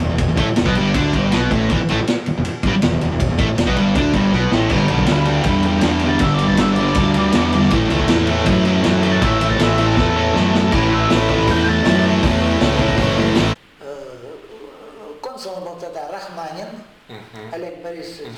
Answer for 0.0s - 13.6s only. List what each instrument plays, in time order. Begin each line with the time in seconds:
0.04 fingered electric bass E1
0.09 fingered electric bass E1, distorted electric guitar E2
0.18 kick, ride
0.28 fingered electric bass E1, distorted electric guitar E2
0.36 fingered electric bass A1, distorted electric guitar A2 A3, kick, ride
0.45 muted distorted electric guitar stroke
0.50 muted fingered electric bass stroke
0.56 fingered electric bass E1, distorted electric guitar E2, snare, ride
0.64 fingered electric bass B1, distorted electric guitar B2 B3, kick
0.75 fingered electric bass G1, distorted electric guitar G2 G3, ride
0.94 fingered electric bass D2, distorted electric guitar D3 D4, kick, ride
1.13 fingered electric bass G1, distorted electric guitar G2 G3, kick, ride
1.32 fingered electric bass B1, distorted electric guitar B2 B3, snare, ride
1.51 fingered electric bass A1, distorted electric guitar A2 A3, kick, ride
1.70 fingered electric bass E1, distorted electric guitar E2 E3, kick, ride
1.80 muted fingered electric bass stroke, muted distorted electric guitar stroke
1.89 fingered electric bass A1, distorted electric guitar A2 A3, ride
2.00 muted distorted electric guitar stroke, muted fingered electric bass stroke
2.07 snare, ride
2.26 muted distorted electric guitar stroke, muted fingered electric bass stroke, ride
2.37 fingered electric bass E1, distorted electric guitar E2
2.45 muted distorted electric guitar stroke, muted fingered electric bass stroke, ride
2.63 fingered electric bass G1, distorted electric guitar G2 G3, kick, ride
2.74 muted fingered electric bass stroke, muted distorted electric guitar stroke
2.82 fingered electric bass E1, distorted electric guitar E2, snare, ride
2.91 fingered electric bass E1, distorted electric guitar E2
3.01 fingered electric bass E1, distorted electric guitar E2, ride
3.11 fingered electric bass E1, distorted electric guitar E2
3.20 kick, ride
3.29 fingered electric bass E1, distorted electric guitar E2
3.38 fingered electric bass A1, distorted electric guitar A2 A3, kick, ride
3.47 muted fingered electric bass stroke, muted distorted electric guitar stroke
3.55 fingered electric bass E1, distorted electric guitar E2, snare, ride
3.65 fingered electric bass B1, distorted electric guitar B2 B3, kick
3.75 fingered electric bass G1, distorted electric guitar G2 G3, ride
3.94 fingered electric bass D2, distorted electric guitar D3 D4, kick, ride
4.13 fingered electric bass G1, distorted electric guitar G2 G3, kick, ride
4.32 fingered electric bass B1, distorted electric guitar B2 B3, snare
4.51 fingered electric bass A1, distorted electric guitar A2 A3, snare
4.70 fingered electric bass G1, distorted electric guitar G2 D3 G3, kick, crash
4.88 fingered electric bass B1, distorted electric guitar G2 D3 G3, ride
4.98 kick
5.06 fingered electric bass D2, distorted electric guitar G2 D3 G3, lead electric guitar B4, snare, ride
5.25 distorted electric guitar G2 D3 G3, lead electric guitar G4, ride
5.44 fingered electric bass E2, distorted electric guitar G2 D3 G3, lead electric guitar B4, kick, ride
5.63 distorted electric guitar G2 D3, lead electric guitar G4, ride
5.67 distorted electric guitar G3
5.81 fingered electric bass E2, distorted electric guitar G2 D3, snare, ride
5.86 distorted electric guitar G3
6.00 distorted electric guitar G2, ride
6.04 distorted electric guitar D3 G3
6.08 lead electric guitar A5
6.19 fingered electric bass G1, lead electric guitar E5, kick, ride
6.23 distorted electric guitar G2 D3 G3
6.34 lead electric guitar D5
6.39 distorted electric guitar G2, ride
6.43 distorted electric guitar D3 G3
6.47 lead electric guitar A5, kick
6.57 fingered electric bass G1, distorted electric guitar G2 D3 G3, lead electric guitar E5, snare, ride
6.72 lead electric guitar D5, ride
6.79 distorted electric guitar G2 D3 G3
6.84 lead electric guitar D5, snare
6.95 fingered electric bass D2, distorted electric guitar G2, kick, ride
6.99 distorted electric guitar D3 G3
7.14 distorted electric guitar G2 D3, ride
7.18 distorted electric guitar G3
7.32 fingered electric bass E2, distorted electric guitar G2, snare, ride
7.37 distorted electric guitar D3 G3
7.53 distorted electric guitar G2 D3 G3, ride
7.63 snare
7.71 fingered electric bass A1, distorted electric guitar A2 E3 A3, kick, ride
7.90 fingered electric bass C#2, distorted electric guitar A2 E3 A3, ride
7.99 kick
8.08 fingered electric bass E2, distorted electric guitar A2 E3 A3, snare, ride
8.27 distorted electric guitar A2 E3, ride
8.31 distorted electric guitar A3
8.37 snare
8.46 fingered electric bass F#2, distorted electric guitar A2 E3 A3, kick, ride
8.65 distorted electric guitar A2 E3 A3, ride
8.84 fingered electric bass F#2, distorted electric guitar A2 E3 A3, snare, ride
9.02 distorted electric guitar A2 E3 A3, ride
9.12 lead electric guitar A5
9.21 fingered electric bass A1, distorted electric guitar A2 E3 A3, lead electric guitar E5, kick, ride
9.38 distorted electric guitar A2 E3, lead electric guitar E5, ride
9.43 distorted electric guitar A3
9.49 lead electric guitar A5, kick
9.59 fingered electric bass A1, distorted electric guitar A2 E3 A3, lead electric guitar E5, snare, ride
9.74 lead electric guitar E5
9.78 distorted electric guitar A2 E3 A3, ride
9.86 lead electric guitar A4, snare
9.97 fingered electric bass E2, distorted electric guitar A2 E3 A3, kick, snare
10.16 distorted electric guitar A2 E3 A3
10.35 fingered electric bass F#2, distorted electric guitar A2 E3 A3, snare
10.54 distorted electric guitar A2 E3 A3, snare
10.72 fingered electric bass A1, distorted electric guitar A2 E3, lead electric guitar B4, kick, crash
10.76 distorted electric guitar A3
10.90 distorted electric guitar A3, lead electric guitar E5
10.95 distorted electric guitar E3
11.09 fingered electric bass A1, distorted electric guitar A2 E3, lead electric guitar B4, snare, open hi-hat
11.14 distorted electric guitar A3
11.29 distorted electric guitar E3 A3, kick
11.34 distorted electric guitar A2
11.38 kick
11.47 fingered electric bass E2, distorted electric guitar A2 E3, lead electric guitar G5, kick, open hi-hat
11.53 distorted electric guitar A3
11.66 distorted electric guitar E3 A3, lead electric guitar A5
11.71 distorted electric guitar A2
11.85 fingered electric bass F#2, distorted electric guitar A2 E3, snare, open hi-hat
11.90 distorted electric guitar A3
12.06 distorted electric guitar A3
12.10 distorted electric guitar E3
12.23 fingered electric bass E2, distorted electric guitar A2 E3, kick, open hi-hat
12.28 distorted electric guitar A3
12.41 distorted electric guitar A3
12.46 distorted electric guitar E3
12.60 fingered electric bass C#2, distorted electric guitar A2 E3, snare, open hi-hat
12.64 distorted electric guitar A3
12.78 distorted electric guitar A2 E3 A3, kick
12.88 kick
12.97 fingered electric bass F#1, distorted electric guitar A2 E3, kick, open hi-hat
13.01 distorted electric guitar A3
13.15 distorted electric guitar E3 A3
13.20 distorted electric guitar A2
13.35 fingered electric bass A1, distorted electric guitar A2 E3, snare, open hi-hat
13.39 distorted electric guitar A3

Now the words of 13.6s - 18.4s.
Э, консулом был тогда Рахманин Олег Борисович.